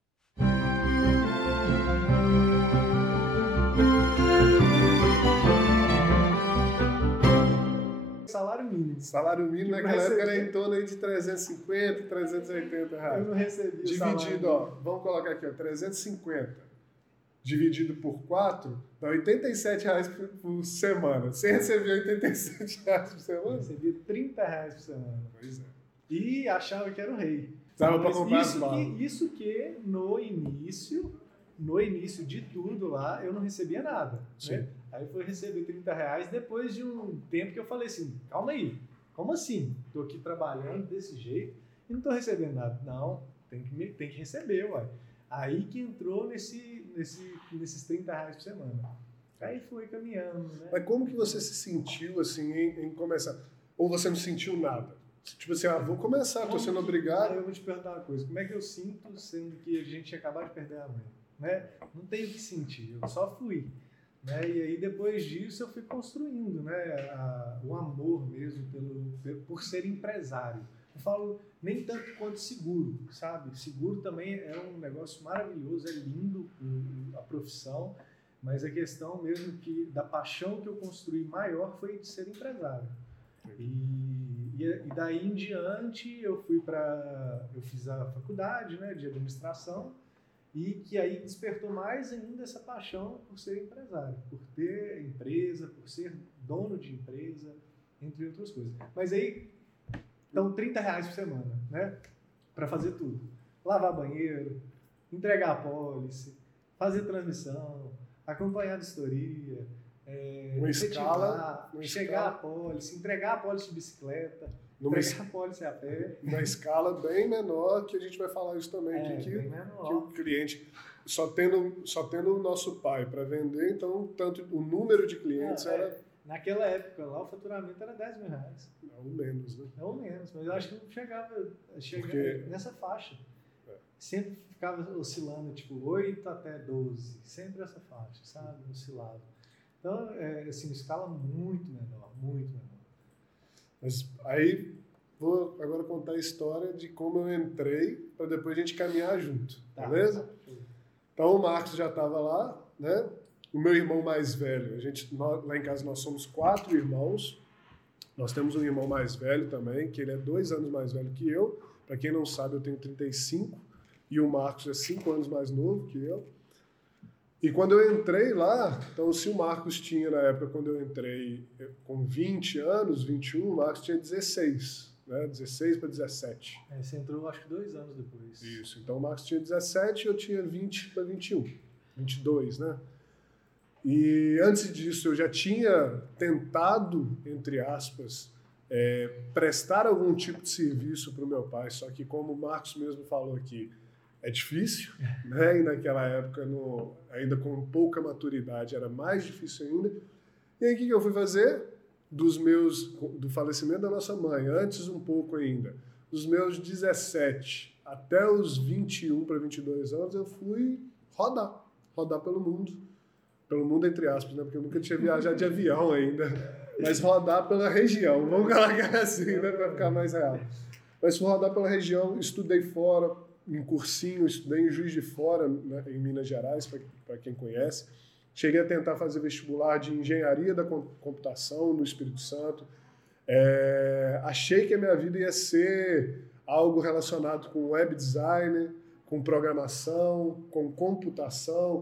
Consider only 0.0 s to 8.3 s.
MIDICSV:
0, 0, Header, 1, 11, 480
1, 0, Start_track
1, 0, Key_signature, 0, "major"
1, 0, Tempo, 421053
1, 459, Time_signature, 4, 2, 24, 8
1, 6214, Tempo, 447094
1, 9241, End_track
2, 0, Start_track
2, 0, Title_t, "Flute"
2, 0, Program_c, 0, 73
2, 455, Note_on_c, 0, 91, 36
2, 1427, Note_on_c, 0, 89, 36
2, 1444, Note_off_c, 0, 91, 0
2, 2373, Note_off_c, 0, 89, 0
2, 2380, Note_on_c, 0, 88, 38
2, 3346, Note_on_c, 0, 89, 41
2, 3364, Note_off_c, 0, 88, 0
2, 4296, Note_off_c, 0, 89, 0
2, 4301, Note_on_c, 0, 89, 56
2, 4740, Note_off_c, 0, 89, 0
2, 4768, Note_on_c, 0, 89, 54
2, 5232, Note_on_c, 0, 86, 63
2, 5249, Note_off_c, 0, 89, 0
2, 6208, Note_off_c, 0, 86, 0
2, 6213, Note_on_c, 0, 86, 74
2, 7136, Note_off_c, 0, 86, 0
2, 7155, Note_on_c, 0, 86, 55
2, 7874, Note_off_c, 0, 86, 0
2, 8135, Note_on_c, 0, 84, 77
2, 8401, Note_off_c, 0, 84, 0
2, 9241, End_track
3, 0, Start_track
3, 0, Title_t, "Violin section"
3, 0, Program_c, 1, 48
3, 458, Note_on_c, 1, 79, 45
3, 910, Note_off_c, 1, 79, 0
3, 939, Note_on_c, 1, 84, 56
3, 1413, Note_off_c, 1, 84, 0
3, 1428, Note_on_c, 1, 81, 57
3, 1895, Note_off_c, 1, 81, 0
3, 1900, Note_on_c, 1, 76, 56
3, 2141, Note_off_c, 1, 76, 0
3, 2142, Note_on_c, 1, 77, 45
3, 2384, Note_off_c, 1, 77, 0
3, 2395, Note_on_c, 1, 79, 57
3, 4027, Note_off_c, 1, 79, 0
3, 4286, Note_on_c, 1, 84, 76
3, 4731, Note_off_c, 1, 84, 0
3, 4766, Note_on_c, 1, 89, 82
3, 5233, Note_on_c, 1, 86, 94
3, 5244, Note_off_c, 1, 89, 0
3, 5712, Note_off_c, 1, 86, 0
3, 5714, Note_on_c, 1, 84, 109
3, 5961, Note_on_c, 1, 83, 83
3, 5964, Note_off_c, 1, 84, 0
3, 6201, Note_on_c, 1, 81, 94
3, 6205, Note_off_c, 1, 83, 0
3, 6673, Note_off_c, 1, 81, 0
3, 6677, Note_on_c, 1, 76, 91
3, 6763, Note_off_c, 1, 76, 0
3, 7048, Note_on_c, 1, 77, 55
3, 7094, Note_off_c, 1, 77, 0
3, 7169, Note_on_c, 1, 79, 73
3, 7640, Note_off_c, 1, 79, 0
3, 8132, Note_on_c, 1, 84, 87
3, 8400, Note_off_c, 1, 84, 0
3, 9241, End_track
4, 0, Start_track
4, 0, Title_t, "Oboe"
4, 0, Program_c, 2, 68
4, 462, Note_on_c, 2, 72, 41
4, 3297, Note_off_c, 2, 72, 0
4, 3344, Note_on_c, 2, 74, 43
4, 4276, Note_off_c, 2, 74, 0
4, 4299, Note_on_c, 2, 72, 49
4, 4738, Note_off_c, 2, 72, 0
4, 4772, Note_on_c, 2, 72, 63
4, 5241, Note_on_c, 2, 71, 70
4, 5258, Note_off_c, 2, 72, 0
4, 6212, Note_off_c, 2, 71, 0
4, 6219, Note_on_c, 2, 69, 69
4, 7154, Note_on_c, 2, 71, 57
4, 7171, Note_off_c, 2, 69, 0
4, 7888, Note_off_c, 2, 71, 0
4, 8132, Note_on_c, 2, 76, 68
4, 8333, Note_off_c, 2, 76, 0
4, 9241, End_track
5, 0, Start_track
5, 0, Title_t, "Violin section"
5, 0, Program_c, 3, 48
5, 447, Note_on_c, 3, 67, 35
5, 449, Note_on_c, 3, 72, 37
5, 1374, Note_off_c, 3, 67, 0
5, 1433, Note_on_c, 3, 65, 33
5, 2382, Note_on_c, 3, 67, 39
5, 2388, Note_off_c, 3, 65, 0
5, 3290, Note_off_c, 3, 72, 0
5, 3321, Note_off_c, 3, 67, 0
5, 3343, Note_on_c, 3, 69, 42
5, 3343, Note_on_c, 3, 74, 40
5, 4294, Note_off_c, 3, 74, 0
5, 4295, Note_on_c, 3, 72, 58
5, 5228, Note_off_c, 3, 72, 0
5, 5247, Note_off_c, 3, 69, 0
5, 5250, Note_on_c, 3, 71, 58
5, 5251, Note_on_c, 3, 67, 58
5, 6198, Note_off_c, 3, 67, 0
5, 6215, Note_on_c, 3, 74, 68
5, 6217, Note_off_c, 3, 71, 0
5, 6217, Note_on_c, 3, 65, 61
5, 7149, Note_on_c, 3, 67, 54
5, 7157, Note_off_c, 3, 65, 0
5, 7868, Note_off_c, 3, 74, 0
5, 7898, Note_off_c, 3, 67, 0
5, 8124, Note_on_c, 3, 67, 68
5, 8131, Note_on_c, 3, 72, 70
5, 8395, Note_off_c, 3, 67, 0
5, 8399, Note_off_c, 3, 72, 0
5, 9241, End_track
6, 0, Start_track
6, 0, Title_t, "Clarinet"
6, 0, Program_c, 4, 71
6, 456, Note_on_c, 4, 64, 34
6, 1432, Note_on_c, 4, 65, 41
6, 1449, Note_off_c, 4, 64, 0
6, 2389, Note_on_c, 4, 67, 36
6, 2406, Note_off_c, 4, 65, 0
6, 3340, Note_on_c, 4, 69, 45
6, 3357, Note_off_c, 4, 67, 0
6, 4274, Note_off_c, 4, 69, 0
6, 4281, Note_on_c, 4, 69, 53
6, 4729, Note_off_c, 4, 69, 0
6, 4760, Note_on_c, 4, 69, 60
6, 5243, Note_on_c, 4, 67, 66
6, 5260, Note_off_c, 4, 69, 0
6, 6193, Note_off_c, 4, 67, 0
6, 6200, Note_on_c, 4, 65, 65
6, 7158, Note_on_c, 4, 67, 63
6, 7174, Note_off_c, 4, 65, 0
6, 7596, Note_off_c, 4, 67, 0
6, 7637, Note_on_c, 4, 71, 60
6, 7748, Note_off_c, 4, 71, 0
6, 7879, Note_on_c, 4, 69, 58
6, 8118, Note_off_c, 4, 69, 0
6, 8124, Note_on_c, 4, 67, 65
6, 8328, Note_off_c, 4, 67, 0
6, 9241, End_track
7, 0, Start_track
7, 0, Title_t, "Viola section"
7, 0, Program_c, 5, 48
7, 449, Note_on_c, 5, 55, 40
7, 450, Note_on_c, 5, 60, 42
7, 680, Note_off_c, 5, 55, 0
7, 680, Note_off_c, 5, 60, 0
7, 692, Note_on_c, 5, 64, 27
7, 695, Note_on_c, 5, 60, 28
7, 784, Note_off_c, 5, 64, 0
7, 786, Note_off_c, 5, 60, 0
7, 946, Note_on_c, 5, 60, 29
7, 948, Note_off_c, 5, 60, 0
7, 948, Note_on_c, 5, 60, 30
7, 1039, Note_off_c, 5, 60, 0
7, 1176, Note_on_c, 5, 60, 41
7, 1181, Note_on_c, 5, 55, 48
7, 1404, Note_off_c, 5, 60, 0
7, 1407, Note_off_c, 5, 55, 0
7, 1657, Note_on_c, 5, 60, 37
7, 1659, Note_off_c, 5, 60, 0
7, 1659, Note_on_c, 5, 60, 41
7, 1750, Note_off_c, 5, 60, 0
7, 1893, Note_on_c, 5, 60, 45
7, 1894, Note_on_c, 5, 57, 44
7, 2121, Note_off_c, 5, 57, 0
7, 2121, Note_off_c, 5, 60, 0
7, 2134, Note_on_c, 5, 65, 32
7, 2135, Note_on_c, 5, 60, 41
7, 2225, Note_off_c, 5, 65, 0
7, 2226, Note_off_c, 5, 60, 0
7, 2375, Note_on_c, 5, 55, 47
7, 2376, Note_on_c, 5, 60, 46
7, 2603, Note_off_c, 5, 55, 0
7, 2603, Note_off_c, 5, 60, 0
7, 2620, Note_on_c, 5, 64, 34
7, 2622, Note_on_c, 5, 60, 35
7, 2711, Note_off_c, 5, 64, 0
7, 2713, Note_off_c, 5, 60, 0
7, 2853, Note_on_c, 5, 60, 39
7, 2859, Note_off_c, 5, 60, 0
7, 2859, Note_on_c, 5, 60, 32
7, 2951, Note_off_c, 5, 60, 0
7, 3093, Note_on_c, 5, 55, 52
7, 3097, Note_on_c, 5, 60, 52
7, 3319, Note_off_c, 5, 55, 0
7, 3321, Note_off_c, 5, 60, 0
7, 3582, Note_on_c, 5, 57, 39
7, 3583, Note_on_c, 5, 62, 45
7, 3673, Note_off_c, 5, 57, 0
7, 3674, Note_off_c, 5, 62, 0
7, 3807, Note_on_c, 5, 57, 54
7, 3812, Note_off_c, 5, 57, 0
7, 3812, Note_on_c, 5, 57, 55
7, 4036, Note_off_c, 5, 57, 0
7, 4057, Note_on_c, 5, 57, 42
7, 4063, Note_on_c, 5, 65, 53
7, 4148, Note_off_c, 5, 57, 0
7, 4154, Note_off_c, 5, 65, 0
7, 4294, Note_on_c, 5, 57, 64
7, 4294, Note_on_c, 5, 60, 67
7, 4515, Note_off_c, 5, 57, 0
7, 4515, Note_off_c, 5, 60, 0
7, 4538, Note_on_c, 5, 60, 49
7, 4538, Note_on_c, 5, 65, 51
7, 4629, Note_off_c, 5, 60, 0
7, 4629, Note_off_c, 5, 65, 0
7, 4766, Note_on_c, 5, 60, 53
7, 4767, Note_off_c, 5, 60, 0
7, 4767, Note_on_c, 5, 60, 47
7, 4858, Note_off_c, 5, 60, 0
7, 5005, Note_on_c, 5, 57, 70
7, 5007, Note_on_c, 5, 60, 68
7, 5228, Note_off_c, 5, 57, 0
7, 5229, Note_off_c, 5, 60, 0
7, 5485, Note_on_c, 5, 55, 65
7, 5491, Note_on_c, 5, 59, 65
7, 5576, Note_off_c, 5, 55, 0
7, 5582, Note_off_c, 5, 59, 0
7, 5718, Note_on_c, 5, 55, 70
7, 5719, Note_off_c, 5, 55, 0
7, 5719, Note_on_c, 5, 55, 80
7, 5949, Note_off_c, 5, 55, 0
7, 5972, Note_on_c, 5, 55, 55
7, 5974, Note_on_c, 5, 62, 59
7, 6064, Note_off_c, 5, 55, 0
7, 6065, Note_off_c, 5, 62, 0
7, 6206, Note_on_c, 5, 53, 82
7, 6207, Note_on_c, 5, 57, 79
7, 6426, Note_off_c, 5, 53, 0
7, 6426, Note_off_c, 5, 57, 0
7, 6441, Note_on_c, 5, 62, 46
7, 6446, Note_on_c, 5, 57, 55
7, 6527, Note_off_c, 5, 62, 0
7, 6532, Note_off_c, 5, 57, 0
7, 6683, Note_on_c, 5, 57, 48
7, 6769, Note_off_c, 5, 57, 0
7, 6905, Note_on_c, 5, 53, 67
7, 6906, Note_on_c, 5, 57, 66
7, 7134, Note_off_c, 5, 53, 0
7, 7134, Note_off_c, 5, 57, 0
7, 7392, Note_on_c, 5, 59, 48
7, 7395, Note_off_c, 5, 59, 0
7, 7395, Note_on_c, 5, 59, 52
7, 7481, Note_off_c, 5, 59, 0
7, 7642, Note_on_c, 5, 55, 55
7, 7643, Note_on_c, 5, 59, 70
7, 7870, Note_off_c, 5, 55, 0
7, 7871, Note_off_c, 5, 59, 0
7, 7892, Note_on_c, 5, 62, 49
7, 7893, Note_on_c, 5, 59, 47
7, 7978, Note_off_c, 5, 62, 0
7, 7979, Note_off_c, 5, 59, 0
7, 8133, Note_on_c, 5, 64, 74
7, 8135, Note_on_c, 5, 60, 79
7, 8401, Note_off_c, 5, 60, 0
7, 8401, Note_off_c, 5, 64, 0
7, 9241, End_track
8, 0, Start_track
8, 0, Title_t, "Cello section"
8, 0, Program_c, 6, 48
8, 454, Note_on_c, 6, 55, 40
8, 907, Note_off_c, 6, 55, 0
8, 935, Note_on_c, 6, 60, 52
8, 1412, Note_off_c, 6, 60, 0
8, 1427, Note_on_c, 6, 57, 41
8, 1895, Note_off_c, 6, 57, 0
8, 1915, Note_on_c, 6, 52, 46
8, 2144, Note_on_c, 6, 53, 39
8, 2149, Note_off_c, 6, 52, 0
8, 2380, Note_off_c, 6, 53, 0
8, 2389, Note_on_c, 6, 55, 52
8, 4024, Note_off_c, 6, 55, 0
8, 4292, Note_on_c, 6, 60, 68
8, 4734, Note_off_c, 6, 60, 0
8, 4769, Note_on_c, 6, 65, 80
8, 5237, Note_off_c, 6, 65, 0
8, 5244, Note_on_c, 6, 62, 75
8, 5726, Note_on_c, 6, 60, 78
8, 5727, Note_off_c, 6, 62, 0
8, 5965, Note_off_c, 6, 60, 0
8, 5968, Note_on_c, 6, 59, 76
8, 6213, Note_on_c, 6, 57, 80
8, 6214, Note_off_c, 6, 59, 0
8, 6673, Note_on_c, 6, 52, 80
8, 6679, Note_off_c, 6, 57, 0
8, 7025, Note_off_c, 6, 52, 0
8, 7028, Note_on_c, 6, 53, 43
8, 7150, Note_on_c, 6, 55, 52
8, 7153, Note_off_c, 6, 53, 0
8, 7641, Note_off_c, 6, 55, 0
8, 8132, Note_on_c, 6, 60, 72
8, 8400, Note_off_c, 6, 60, 0
8, 9241, End_track
9, 0, Start_track
9, 0, Title_t, "French horn section"
9, 0, Program_c, 7, 60
9, 470, Note_on_c, 7, 55, 46
9, 916, Note_off_c, 7, 55, 0
9, 948, Note_on_c, 7, 60, 49
9, 1418, Note_off_c, 7, 60, 0
9, 1420, Note_on_c, 7, 57, 50
9, 1901, Note_off_c, 7, 57, 0
9, 1911, Note_on_c, 7, 52, 44
9, 2017, Note_off_c, 7, 52, 0
9, 2144, Note_on_c, 7, 53, 38
9, 2380, Note_off_c, 7, 53, 0
9, 2380, Note_on_c, 7, 55, 50
9, 4053, Note_off_c, 7, 55, 0
9, 4299, Note_on_c, 7, 60, 64
9, 4738, Note_off_c, 7, 60, 0
9, 4760, Note_on_c, 7, 65, 76
9, 5232, Note_off_c, 7, 65, 0
9, 5240, Note_on_c, 7, 62, 78
9, 5716, Note_on_c, 7, 60, 70
9, 5725, Note_off_c, 7, 62, 0
9, 5828, Note_off_c, 7, 60, 0
9, 5947, Note_on_c, 7, 59, 81
9, 6062, Note_off_c, 7, 59, 0
9, 6197, Note_on_c, 7, 57, 74
9, 6662, Note_off_c, 7, 57, 0
9, 6677, Note_on_c, 7, 50, 78
9, 6838, Note_off_c, 7, 50, 0
9, 7027, Note_on_c, 7, 53, 47
9, 7141, Note_on_c, 7, 55, 59
9, 7149, Note_off_c, 7, 53, 0
9, 7636, Note_off_c, 7, 55, 0
9, 8139, Note_on_c, 7, 60, 69
9, 8338, Note_off_c, 7, 60, 0
9, 9241, End_track
10, 0, Start_track
10, 0, Title_t, "Timpani"
10, 0, Program_c, 8, 47
10, 456, Note_on_c, 8, 48, 46
10, 1138, Note_off_c, 8, 48, 0
10, 2377, Note_on_c, 8, 48, 55
10, 3054, Note_off_c, 8, 48, 0
10, 3340, Note_on_c, 8, 48, 51
10, 4009, Note_off_c, 8, 48, 0
10, 5241, Note_on_c, 8, 48, 71
10, 5923, Note_off_c, 8, 48, 0
10, 8125, Note_on_c, 8, 48, 84
10, 8351, Note_off_c, 8, 48, 0
10, 9241, End_track
11, 0, Start_track
11, 0, Title_t, "Double bass section"
11, 0, Program_c, 10, 48
11, 455, Note_on_c, 10, 36, 45
11, 546, Note_off_c, 10, 36, 0
11, 700, Note_on_c, 10, 36, 32
11, 791, Note_off_c, 10, 36, 0
11, 945, Note_on_c, 10, 36, 34
11, 1036, Note_off_c, 10, 36, 0
11, 1183, Note_on_c, 10, 36, 51
11, 1274, Note_off_c, 10, 36, 0
11, 1661, Note_on_c, 10, 36, 33
11, 1752, Note_off_c, 10, 36, 0
11, 1901, Note_on_c, 10, 36, 49
11, 1993, Note_off_c, 10, 36, 0
11, 2136, Note_on_c, 10, 36, 34
11, 2227, Note_off_c, 10, 36, 0
11, 2380, Note_on_c, 10, 36, 48
11, 2471, Note_off_c, 10, 36, 0
11, 2622, Note_on_c, 10, 36, 37
11, 2713, Note_off_c, 10, 36, 0
11, 2863, Note_on_c, 10, 36, 37
11, 2954, Note_off_c, 10, 36, 0
11, 3098, Note_on_c, 10, 36, 55
11, 3189, Note_off_c, 10, 36, 0
11, 3580, Note_on_c, 10, 36, 39
11, 3671, Note_off_c, 10, 36, 0
11, 3817, Note_on_c, 10, 36, 56
11, 3908, Note_off_c, 10, 36, 0
11, 4053, Note_on_c, 10, 36, 42
11, 4144, Note_off_c, 10, 36, 0
11, 4292, Note_on_c, 10, 36, 65
11, 4383, Note_off_c, 10, 36, 0
11, 4531, Note_on_c, 10, 36, 51
11, 4622, Note_off_c, 10, 36, 0
11, 4763, Note_on_c, 10, 36, 54
11, 4854, Note_off_c, 10, 36, 0
11, 4998, Note_on_c, 10, 36, 75
11, 5089, Note_off_c, 10, 36, 0
11, 5477, Note_on_c, 10, 36, 55
11, 5569, Note_off_c, 10, 36, 0
11, 5715, Note_on_c, 10, 36, 74
11, 5806, Note_off_c, 10, 36, 0
11, 5958, Note_on_c, 10, 36, 60
11, 6049, Note_off_c, 10, 36, 0
11, 6202, Note_on_c, 10, 36, 87
11, 6288, Note_off_c, 10, 36, 0
11, 6436, Note_on_c, 10, 36, 55
11, 6522, Note_off_c, 10, 36, 0
11, 6669, Note_on_c, 10, 36, 58
11, 6754, Note_off_c, 10, 36, 0
11, 6904, Note_on_c, 10, 36, 79
11, 6990, Note_off_c, 10, 36, 0
11, 7389, Note_on_c, 10, 36, 46
11, 7474, Note_off_c, 10, 36, 0
11, 7643, Note_on_c, 10, 36, 60
11, 7729, Note_off_c, 10, 36, 0
11, 7885, Note_on_c, 10, 36, 43
11, 7971, Note_off_c, 10, 36, 0
11, 8129, Note_on_c, 10, 36, 84
11, 8398, Note_off_c, 10, 36, 0
11, 9241, End_track
0, 0, End_of_file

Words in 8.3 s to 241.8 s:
salário mínimo. Salário mínimo Que naquela época era em torno de 350, 380 Eu reais. não recebi o Dividido, ó, vamos colocar aqui, ó, 350. Dividido por 4, dá 87 reais por, por semana. Você recebia 87 reais por Eu semana? recebia 30 reais por semana. Pois é. E achava que era o rei. Dava pra Mas comprar isso que, isso que no início, no início de tudo lá, eu não recebia nada. Sim. Né? Aí foi receber 30 reais depois de um tempo que eu falei assim, calma aí, como assim? Tô aqui trabalhando desse jeito e não tô recebendo nada. Não, tem que, tem que receber, uai. Aí que entrou nesse, nesse, nesses 30 reais por semana. Aí foi caminhando, né? Mas como que você se sentiu assim em, em começar? Ou você não sentiu nada? Tipo assim, ah, vou começar, tô sendo obrigado. eu vou te perguntar uma coisa. Como é que eu sinto sendo que a gente tinha acabado de perder a mãe? Né? Não tenho o que sentir, eu só fui. Né? E aí depois disso eu fui construindo né? a- o amor mesmo pelo, pe- por ser empresário. Eu falo nem tanto quanto seguro, sabe? Seguro também é um negócio maravilhoso, é lindo a profissão, mas a questão mesmo que da paixão que eu construí maior foi de ser empresário. E, e, daí em diante eu fui para eu fiz a faculdade né, de administração e que aí despertou mais ainda essa paixão por ser empresário, por ter empresa, por ser dono de empresa, entre outras coisas. Mas aí Então, 30 reais por semana, né? Para fazer tudo. Lavar banheiro, entregar a pólice, fazer transmissão, acompanhar a vistoria, é, Uma escala, uma chegar escala. a pólice, entregar a pólice de bicicleta, Numa entregar a pólice a pé. Uma escala bem menor, que a gente vai falar isso também É, que, menor. que o cliente, só tendo, só tendo o nosso pai para vender, então tanto o número de clientes Não, é, era Naquela época lá, o faturamento era 10 mil reais. não, menos, né? Ou menos, mas eu acho que não chegava, chegava Porque- nessa faixa. É. Sempre ficava oscilando, tipo, 8 até 12. Sempre essa faixa, sabe? Oscilava. Então, é, assim, escala muito menor, muito menor. Mas aí vou agora contar a história de como eu entrei para depois a gente caminhar junto, Tá. beleza? Então o Marcos já estava lá, né? O meu irmão mais velho, a gente nó- lá em casa nós somos quatro irmãos. Nós temos um irmão mais velho também, que ele é dois anos mais velho que eu. Para quem não sabe, eu tenho 35 e o Marcos é cinco anos mais novo que eu. E quando eu entrei lá, então se o Marcos tinha na época quando eu entrei com 20 anos, 21, o Marcos tinha 16, né? 16 para 17. Aí você entrou, acho que dois anos depois. Isso. Então o Marcos tinha 17 e eu tinha 20 para 21. 22, né? E antes disso eu já tinha tentado, entre aspas, é, prestar algum tipo de serviço para o meu pai, só que como o Marcos mesmo falou aqui, é difícil, né? E naquela época, no, ainda com pouca maturidade, era mais difícil ainda. E aí o que, que eu fui fazer? Dos meus, do falecimento da nossa mãe, antes um pouco ainda, dos meus 17 até os 21 para 22 anos, eu fui rodar, rodar pelo mundo. Pelo mundo, entre aspas, né? Porque eu nunca tinha viajado de avião ainda. Mas rodar pela região, vamos colocar assim, né? Para ficar mais real. Mas fui rodar pela região, estudei fora, em cursinho, estudei em Juiz de Fora, né, em Minas Gerais, para quem conhece. Cheguei a tentar fazer vestibular de engenharia da com- computação no Espírito Santo. É, achei que a minha vida ia ser algo relacionado com web design, com programação, com computação,